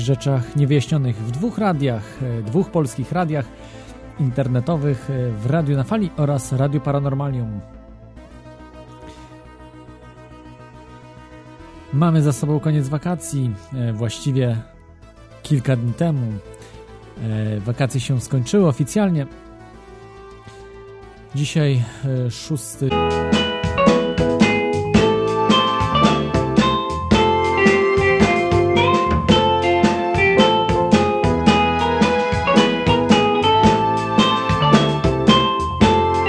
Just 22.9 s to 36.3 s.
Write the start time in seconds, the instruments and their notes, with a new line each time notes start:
Already playing: fingered electric bass E1, reed electric piano E3 B3 E4 G#4 B4, horn section G#3 B3 E4 B4, clean electric guitar G#4
23.10 closed hi-hat
23.32 clean electric guitar B4, snare, closed hi-hat
23.63 fingered electric bass E1, kick, closed hi-hat
23.75 fingered electric bass A#1, clean electric guitar C#5
23.86 reed electric piano B3 E4 G#4 B4, clean electric guitar B4, snare, closed hi-hat
24.18 fingered electric bass G#1, reed electric piano B3 E4 G#4 B4, kick, closed hi-hat
24.29 closed hi-hat
24.39 fingered electric bass G#1, clean electric guitar G#4, snare, closed hi-hat
24.73 fingered electric bass G1, closed hi-hat
24.84 fingered electric bass G#1
24.94 fingered electric bass A1, reed electric piano A2 C4 E4 G4 G#4, horn section A3 C4 G4 C5, violin section A4 A5, clean electric guitar A4, kick, snare, closed hi-hat
25.02 reed electric piano A4
25.27 closed hi-hat
25.49 clean electric guitar C5, snare, closed hi-hat
25.66 snare
25.80 fingered electric bass A1, kick, closed hi-hat
25.92 fingered electric bass D2, clean electric guitar D5
26.01 reed electric piano C4 E4 G4 A4, snare, closed hi-hat
26.06 clean electric guitar E5
26.34 fingered electric bass C2, reed electric piano C4 E4 G4 A4, kick, closed hi-hat
26.56 fingered electric bass C2, snare, closed hi-hat
26.62 clean electric guitar C5
26.90 fingered electric bass D#1, closed hi-hat
27.01 fingered electric bass E1
27.11 fingered electric bass F1, horn section A3 C4 G4 C5, reed electric piano C4 F4 G4 A4, violin section C5 C6, kick, snare, closed hi-hat
27.15 clean electric guitar A4
27.44 closed hi-hat
27.58 clean electric guitar G4
27.65 snare, closed hi-hat
27.97 fingered electric bass F1, kick, closed hi-hat
28.01 clean electric guitar G4
28.08 fingered electric bass A1
28.20 reed electric piano C4 F4 G4 A4, clean electric guitar F4, kick, snare, closed hi-hat
28.36 closed hi-hat
28.52 fingered electric bass G1, reed electric piano C4 F4 G4 A4, kick, closed hi-hat
28.74 fingered electric bass G1, clean electric guitar C5, snare
28.93 snare
29.06 fingered electric bass D#1
29.11 floor tom
29.17 fingered electric bass E1
29.28 fingered electric bass F1, horn section F3 A3 C4 A4, reed electric piano C4 F4 A4 B4, violin section A4 A5, clean electric guitar A4, kick, snare, closed hi-hat
29.36 reed electric piano C5
29.62 clean electric guitar F4, closed hi-hat
29.83 snare, closed hi-hat
30.14 fingered electric bass F1, clean electric guitar G4, kick, closed hi-hat
30.27 fingered electric bass A#1
30.36 fingered electric bass A1, reed electric piano C4 F4 A4 C5, clean electric guitar A4, snare, closed hi-hat
30.68 reed electric piano C4 F4 A4 A#4, kick, closed hi-hat
30.76 reed electric piano C5
30.80 fingered electric bass A1
30.91 fingered electric bass F1, clean electric guitar G#4, snare, closed hi-hat
31.23 fingered electric bass E1, reed electric piano E3 B3 E4 G4 B4, horn section G#3 B3 E4 B4, violin section G#4 G#5, kick, closed hi-hat
31.30 reed electric piano G#4
31.34 fingered electric bass D#1
31.46 fingered electric bass E1, clean electric guitar G#4, snare, closed hi-hat
31.79 clean electric guitar A#4, closed hi-hat
32.01 clean electric guitar B4, snare, closed hi-hat
32.18 snare
32.32 fingered electric bass E1, kick, closed hi-hat
32.43 fingered electric bass A#1
32.47 clean electric guitar C#5
32.53 reed electric piano B3 E4 G#4 B4, clean electric guitar B4, snare, closed hi-hat
32.86 fingered electric bass G#1, reed electric piano B3 E4 G#4 B4, clean electric guitar A#4, kick, closed hi-hat
33.09 fingered electric bass G#1, clean electric guitar G#4, snare, closed hi-hat
33.16 violin section G#3 G#4
33.25 violin section A#3 A#4
33.34 violin section B3 B4, clean electric guitar G#4
33.41 fingered electric bass G1, violin section C#4 C#5, clean electric guitar A4, closed hi-hat
33.47 violin section D#4 D#5
33.52 fingered electric bass G#1, violin section E4 E5
33.58 violin section F#4 F#5
33.62 fingered electric bass A1, reed electric piano A2 C4 E4 G4 A4, horn section A3 C4 G4 C5, violin section A4 A5, kick, snare, closed hi-hat
33.97 closed hi-hat
34.18 clean electric guitar C5, snare, closed hi-hat
34.35 snare
34.49 fingered electric bass A1, kick, closed hi-hat
34.60 fingered electric bass D2, clean electric guitar D5
34.71 reed electric piano C4 E4 G4 A4, clean electric guitar E5, snare, closed hi-hat
34.89 closed hi-hat
35.04 fingered electric bass C2, reed electric piano C4 E4 G4 A4, kick, closed hi-hat
35.26 fingered electric bass C2, clean electric guitar C5, snare, closed hi-hat
35.59 fingered electric bass D#1, closed hi-hat
35.70 fingered electric bass E1
35.80 fingered electric bass F1, horn section A3 C4 G4 C5, reed electric piano C4 F4 G4 A4, clean electric guitar A4, violin section C5 C6, kick, snare, closed hi-hat
36.14 closed hi-hat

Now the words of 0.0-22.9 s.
rzeczach niewyjaśnionych w dwóch radiach, e, dwóch polskich radiach internetowych e, w Radiu na Fali oraz Radiu Paranormalium. Mamy za sobą koniec wakacji, e, właściwie kilka dni temu. E, Wakacje się skończyły oficjalnie, Dzisiaj e, 6